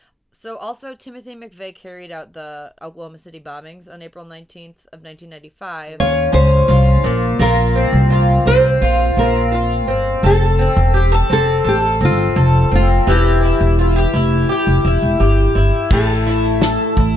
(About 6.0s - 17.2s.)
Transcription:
6.00 6.26 D#2 medium
6.00 6.31 C#4 soft
6.00 6.68 F4 medium
6.00 6.31 C#5 loud
6.32 6.62 C#2 medium
6.32 7.11 C#4 medium
6.32 7.41 C5 loud
6.68 6.98 C2 medium
6.68 7.40 F4 medium
7.04 7.33 A#1 medium
7.04 7.38 A#2 medium
7.39 7.83 A#1 medium
7.39 10.23 A#2 medium
7.39 8.10 F4 medium
7.39 8.47 A#4 medium
7.75 8.46 C4 medium
7.93 8.36 C2 medium
8.10 8.81 F4 medium
8.46 8.75 C2 medium
8.46 9.17 C4 medium
8.46 9.18 C5 medium
8.81 9.10 A#1 medium
8.81 9.51 F4 medium
9.17 9.88 A#1 medium
9.17 9.87 C4 medium
9.17 10.26 A#4 medium
9.52 10.23 F4 medium
9.88 10.17 G1 medium
9.88 10.58 C4 medium
10.23 10.67 F1 medium
10.23 10.93 A4 medium
10.23 10.92 A4 medium
10.59 11.29 C4 medium
10.76 11.20 E1 medium
10.94 11.12 G4 medium
11.12 11.63 A4 medium
11.30 11.59 F1 medium
11.30 12.00 C4 medium
11.30 11.68 A4 medium
11.64 12.02 A1 medium
11.64 11.78 G4 medium
11.64 12.35 A4 medium
12.00 12.30 G1 medium
12.00 12.71 C4 medium
12.05 12.74 F4 medium
12.36 12.65 F1 medium
12.36 13.07 A4 medium
12.71 13.01 F1 medium
12.71 13.42 C4 soft
12.71 13.06 F4 medium
13.07 13.51 E1 medium
13.07 16.57 E3 medium
13.07 15.18 E4 medium
13.07 13.78 G4 medium
13.43 14.13 E4 medium
13.61 14.04 E1 medium
13.79 13.96 F4 medium
13.96 14.48 G4 soft
14.13 14.43 F1 medium
14.13 14.84 E4 medium
14.49 15.19 G4 medium
14.67 14.81 F1 medium
14.85 14.99 E1 medium
14.85 15.55 E4 medium
15.02 15.17 E1 medium
15.20 15.49 G1 medium
15.20 15.98 G4 medium
15.55 15.70 G1 medium
15.55 16.26 E4 medium
15.91 16.75 A1 medium
15.91 17.17 A2 medium
15.91 17.17 A4 medium
15.91 kick loud
15.91 crash medium
16.27 16.97 E4 medium
16.27 shaker soft
16.44 shaker medium
16.61 17.17 A4 medium
16.61 snare loud
16.61 shaker medium
16.97 17.17 A1 medium
16.97 17.17 E4 medium
16.97 kick medium
16.97 shaker soft

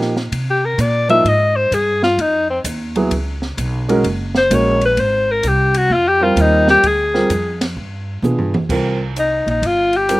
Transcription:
0.00 0.31 A#2 medium
0.00 0.13 F3 medium
0.00 0.14 A#3 medium
0.00 0.14 D#4 medium
0.00 0.14 G4 medium
0.00 snare soft
0.16 snare soft
0.32 0.77 C3 medium
0.32 kick soft
0.32 ride medium
0.50 0.67 G4 medium
0.65 0.82 A#4 medium
0.78 1.24 A#2 medium
0.78 1.10 D5 medium
0.78 kick soft
0.78 hi-hat pedal medium
0.78 ride medium
1.09 1.23 F3 medium
1.09 1.24 A#3 medium
1.09 1.24 D#4 medium
1.09 1.24 F4 medium
1.09 1.30 E5 loud
1.09 ride soft
1.25 1.70 G#2 medium
1.25 1.57 D#5 medium
1.25 kick soft
1.25 ride medium
1.56 1.75 C5 medium
1.71 2.17 G2 medium
1.71 2.03 G#4 medium
1.71 kick soft
1.71 hi-hat pedal medium
1.71 ride medium
2.03 2.22 F4 medium
2.03 snare medium
2.18 2.63 F2 medium
2.18 2.50 D#4 medium
2.18 kick soft
2.18 ride medium
2.50 2.59 C4 medium
2.64 3.10 D#2 medium
2.64 kick soft
2.64 hi-hat pedal medium
2.64 ride medium
2.96 3.10 F#3 medium
2.96 3.10 B3 medium
2.96 3.10 E4 medium
2.96 3.10 G#4 medium
2.96 ride soft
3.10 3.56 C#2 medium
3.10 kick soft
3.10 ride medium
3.42 snare soft
3.57 4.03 B1 medium
3.57 kick soft
3.57 hi-hat pedal soft
3.57 ride medium
3.89 4.03 G#3 medium
3.89 4.03 C#4 medium
3.89 4.03 F#4 medium
3.89 4.03 A#4 medium
3.89 ride medium
4.04 4.49 F#1 medium
4.04 kick soft
4.04 ride medium
4.35 4.56 C5 medium
4.35 snare medium
4.50 4.96 A#1 loud
4.50 4.78 G#3 medium
4.50 4.79 C#4 soft
4.50 4.79 F#4 soft
4.50 4.79 A#4 medium
4.50 4.84 C#5 medium
4.50 kick soft
4.50 hi-hat pedal medium
4.50 ride medium
4.81 ride soft
4.85 5.01 B4 medium
4.97 5.42 G#1 medium
4.97 5.33 C5 loud
4.97 kick soft
4.97 ride medium
5.31 5.49 A#4 medium
5.43 5.89 C2 loud
5.43 kick soft
5.43 hi-hat pedal soft
5.43 ride medium
5.48 5.79 G4 medium
5.74 5.95 F#4 medium
5.74 ride medium
5.90 6.35 F2 medium
5.90 6.10 F4 medium
5.90 kick soft
6.08 6.25 G4 loud
6.21 6.80 G3 medium
6.21 6.80 C4 medium
6.21 6.80 F4 medium
6.21 6.42 F4 medium
6.21 6.81 A#4 medium
6.36 6.82 D#2 loud
6.36 kick soft
6.36 hi-hat pedal soft
6.36 ride medium
6.41 6.70 D#4 medium
6.68 6.89 G4 loud
6.68 snare soft
6.83 7.28 D2 medium
6.83 kick soft
6.83 ride medium
6.88 7.63 G#4 medium
7.14 7.28 G3 medium
7.14 7.28 C4 medium
7.14 7.29 F4 medium
7.14 7.29 A#4 medium
7.14 snare soft
7.30 7.75 F2 medium
7.30 kick soft
7.30 hi-hat pedal medium
7.30 ride medium
7.61 snare medium
7.61 ride medium
7.77 8.22 G2 medium
7.77 kick soft
8.22 8.38 B2 loud
8.22 8.51 B3 soft
8.22 8.51 D4 soft
8.22 8.51 F4 soft
8.22 8.51 G#4 medium
8.22 hi-hat pedal medium
8.22 high tom medium
8.38 8.53 G2 medium
8.38 high tom medium
8.54 8.68 F2 medium
8.54 high tom medium
8.69 9.43 C2 medium
8.69 8.97 G3 medium
8.69 8.97 C4 medium
8.69 8.98 F4 soft
8.69 8.98 A#4 medium
8.69 kick medium
8.69 crash medium
9.16 9.46 D#4 medium
9.16 hi-hat pedal soft
9.16 ride medium
9.46 9.61 A#1 medium
9.46 9.67 D#4 medium
9.46 ride soft
9.62 10.20 G1 medium
9.62 9.98 F4 loud
9.62 kick soft
9.62 ride medium
9.93 10.20 G4 medium
9.93 ride soft
10.09 10.20 G3 medium
10.09 10.20 C4 soft
10.09 10.20 F4 medium
10.09 10.20 A#4 medium
10.09 hi-hat pedal medium
10.09 ride medium

